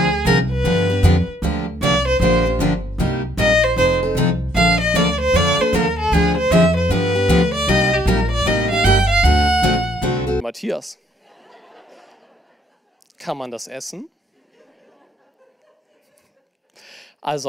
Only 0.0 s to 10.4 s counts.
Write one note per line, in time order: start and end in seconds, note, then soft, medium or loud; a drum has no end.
0.00 0.24 D2 medium
0.00 0.24 G#4 medium
0.25 0.63 C2 medium
0.25 0.37 D3 medium
0.25 0.38 F3 medium
0.25 0.38 C4 medium
0.25 0.38 D4 medium
0.25 0.38 G#4 medium
0.25 0.38 A#4 medium
0.51 1.25 B4 medium
0.64 1.02 G2 medium
0.64 0.86 D3 medium
0.64 0.86 F3 medium
0.64 0.87 B3 medium
0.64 0.87 D4 medium
0.64 0.87 G4 medium
0.90 1.03 B3 soft
0.90 1.03 D4 medium
0.90 1.03 G4 medium
1.03 1.26 F2 medium
1.03 1.15 D3 medium
1.03 1.15 F3 medium
1.03 1.15 B3 medium
1.03 1.15 D4 medium
1.03 1.16 G4 loud
1.27 muted upright bass stroke soft
1.42 1.81 D2 medium
1.42 1.65 D3 medium
1.42 1.65 F3 medium
1.42 1.65 A#3 medium
1.42 1.65 D4 medium
1.42 1.65 G4 medium
1.81 2.19 C2 medium
1.81 1.94 D3 medium
1.81 1.94 F3 medium
1.81 1.94 A#3 medium
1.81 1.95 D4 medium
1.81 1.94 G4 medium
1.81 2.05 D5 medium
2.08 2.21 C5 medium
2.20 2.59 A#1 medium
2.20 2.43 D3 medium
2.20 2.43 F3 medium
2.20 2.43 A#3 medium
2.20 2.44 D4 medium
2.20 2.44 G4 medium
2.20 2.44 C5 medium
2.46 2.60 A#3 soft
2.46 2.60 D4 soft
2.46 2.60 G4 medium
2.59 2.98 G1 medium
2.59 2.72 D3 medium
2.59 2.72 F3 medium
2.59 2.72 A#3 medium
2.59 2.72 D4 medium
2.59 2.72 G4 medium
2.98 3.37 C2 medium
2.98 3.21 C3 medium
2.98 3.21 G3 medium
2.98 3.21 A#3 medium
2.98 3.21 D#4 medium
2.98 3.22 G4 medium
3.37 3.76 A#1 medium
3.37 3.50 C3 medium
3.37 3.50 G3 medium
3.37 3.50 A#3 medium
3.37 3.51 D#4 medium
3.37 3.50 G4 medium
3.37 3.65 D#5 medium
3.64 3.77 C5 medium
3.76 4.14 F1 medium
3.76 3.99 F3 medium
3.76 4.00 C4 medium
3.76 4.00 D#4 medium
3.76 4.00 A4 medium
3.76 3.92 C5 medium
4.03 4.16 C4 soft
4.03 4.17 D#4 medium
4.03 4.17 A4 medium
4.15 4.54 C2 medium
4.15 4.29 F3 medium
4.15 4.29 C4 medium
4.15 4.29 D#4 loud
4.15 4.29 A4 loud
4.54 4.93 A#1 medium
4.54 4.78 D3 medium
4.54 4.78 F3 medium
4.54 4.78 A#3 medium
4.54 4.78 D4 medium
4.54 4.78 A4 medium
4.54 4.79 F5 medium
4.81 4.97 D#5 medium
4.94 5.33 D2 medium
4.94 5.06 D3 medium
4.94 5.07 F3 medium
4.94 5.07 A#3 medium
4.94 5.07 D4 medium
4.94 5.07 A4 medium
4.94 5.20 D5 medium
5.21 5.38 C5 medium
5.33 5.57 F2 medium
5.33 5.56 D3 medium
5.33 5.56 F3 medium
5.33 5.57 A#3 medium
5.33 5.56 D4 medium
5.33 5.57 A4 medium
5.33 5.62 D5 medium
5.58 5.74 A#3 medium
5.58 5.74 D4 medium
5.58 5.73 A4 medium
5.58 5.76 C5 medium
5.58 muted upright bass stroke soft
5.73 6.11 D#2 medium
5.73 5.85 D3 medium
5.73 5.85 F3 medium
5.73 5.85 A#3 loud
5.73 5.86 D4 medium
5.73 5.86 A4 loud
5.73 5.98 A#4 medium
5.99 6.15 A4 medium
6.12 6.50 D2 medium
6.12 6.35 D3 medium
6.12 6.34 F3 medium
6.12 6.35 C4 medium
6.12 6.35 D4 medium
6.12 6.37 G#4 medium
6.12 6.35 G#4 medium
6.37 6.53 C5 medium
6.51 6.89 F2 medium
6.51 6.63 D3 medium
6.51 6.63 F3 medium
6.51 6.63 C4 medium
6.51 6.64 D4 medium
6.51 6.64 G#4 medium
6.51 6.76 E5 medium
6.77 6.92 C5 medium
6.89 7.28 G2 medium
6.89 7.12 D3 medium
6.89 7.12 F3 medium
6.89 7.12 B3 medium
6.89 7.12 D4 medium
6.89 7.12 G4 medium
6.89 7.53 B4 medium
7.15 7.28 B3 soft
7.15 7.29 D4 soft
7.15 7.29 G4 medium
7.28 7.67 D2 medium
7.28 7.41 D3 medium
7.28 7.41 F3 medium
7.28 7.41 B3 medium
7.28 7.41 D4 medium
7.28 7.41 G4 medium
7.54 7.70 D5 medium
7.68 8.05 C2 medium
7.68 7.90 C3 medium
7.68 7.90 G3 medium
7.68 7.90 A#3 medium
7.68 7.90 D#4 medium
7.68 7.90 G4 medium
7.68 7.95 D#5 medium
7.93 8.09 G4 medium
8.06 8.44 A#1 medium
8.06 8.19 C3 medium
8.06 8.19 G3 medium
8.06 8.19 A#3 medium
8.06 8.19 D#4 medium
8.06 8.19 G4 loud
8.06 8.31 A#4 medium
8.31 8.49 D5 medium
8.46 8.83 A1 medium
8.46 8.67 C3 medium
8.46 8.68 G3 medium
8.46 8.68 A#3 medium
8.46 8.68 D#4 medium
8.46 8.68 G4 medium
8.46 8.70 D#5 medium
8.71 8.85 A#3 soft
8.71 8.85 D#4 medium
8.71 8.85 G4 medium
8.71 8.86 F5 medium
8.84 9.22 G1 medium
8.84 8.97 C3 medium
8.84 8.97 G3 loud
8.84 8.97 A#3 loud
8.84 8.97 D#4 medium
8.84 8.97 G4 loud
8.84 9.09 G5 medium
9.10 9.26 F5 medium
9.23 9.62 D2 medium
9.23 9.46 D3 medium
9.23 9.46 A3 medium
9.23 9.46 C4 medium
9.23 9.46 F#4 medium
9.23 9.46 A4 medium
9.23 10.02 F#5 medium
9.62 10.01 A#1 medium
9.62 9.74 D3 medium
9.62 9.75 A3 medium
9.62 9.75 C4 medium
9.62 9.75 F#4 loud
9.62 9.75 A4 medium
10.02 10.39 C2 medium
10.02 10.23 D3 medium
10.02 10.23 A3 medium
10.02 10.24 C4 medium
10.02 10.24 F#4 medium
10.02 10.24 A4 medium
10.27 10.41 C4 medium
10.27 10.41 F#4 medium
10.27 10.41 A4 medium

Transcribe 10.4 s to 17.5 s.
Matthias? Kann man das essen? Also